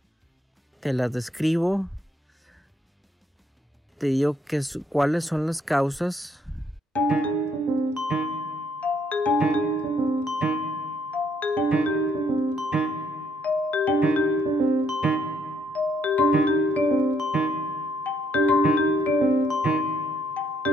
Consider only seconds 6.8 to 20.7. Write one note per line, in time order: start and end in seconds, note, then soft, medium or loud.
6.95 7.14 D4 medium
6.95 7.14 G#5 medium
7.10 7.21 D#3 soft
7.24 7.43 D#4 soft
7.24 7.43 G#4 soft
7.53 7.72 D4 soft
7.68 7.86 C4 soft
7.97 8.15 C6 soft
8.11 8.22 D#3 soft
8.83 9.02 F5 soft
9.12 9.30 G#4 medium
9.26 9.45 D4 medium
9.26 9.45 G#5 medium
9.41 9.52 D#3 soft
9.54 9.74 D#4 soft
9.54 9.74 G#4 soft
9.84 10.03 D4 soft
9.98 10.17 C4 soft
10.27 10.46 C6 medium
10.41 10.52 D#3 medium
11.13 11.32 F5 soft
11.42 11.61 G#4 medium
11.57 11.76 D4 medium
11.57 11.76 G5 medium
11.71 11.82 D#3 soft
11.86 12.05 D#4 soft
11.86 12.05 G4 soft
12.15 12.33 D4 soft
12.29 12.48 C4 soft
12.58 12.77 C6 soft
12.73 12.83 D#3 medium
13.44 13.63 D#5 soft
13.73 13.92 G4 medium
13.87 14.07 D4 medium
13.87 14.06 G5 medium
14.02 14.13 D#3 soft
14.16 14.35 D#4 soft
14.16 14.35 G4 medium
14.46 14.64 D4 soft
14.60 14.79 C4 medium
14.89 15.08 C6 medium
15.03 15.14 D#3 medium
15.75 15.94 D#5 soft
16.04 16.23 G4 medium
16.18 16.37 D4 medium
16.18 16.37 C6 medium
16.33 16.44 D#3 medium
16.47 16.66 D#4 medium
16.47 16.66 G4 medium
16.76 16.95 D4 soft
16.76 16.95 D5 medium
16.91 17.09 C4 medium
17.20 17.38 C6 medium
17.34 17.45 D#3 medium
18.06 18.25 G5 medium
18.34 18.48 D4 medium
18.34 18.53 G4 medium
18.48 18.68 D4 medium
18.48 18.68 C6 medium
18.64 18.75 D#3 medium
18.77 18.97 D#4 medium
18.77 18.97 G4 medium
19.06 19.26 D4 soft
19.06 19.26 D5 medium
19.21 19.40 C4 medium
19.50 19.69 C6 medium
19.65 19.76 D#3 medium
20.36 20.55 G5 soft
20.65 20.72 D4 medium
20.65 20.72 G4 medium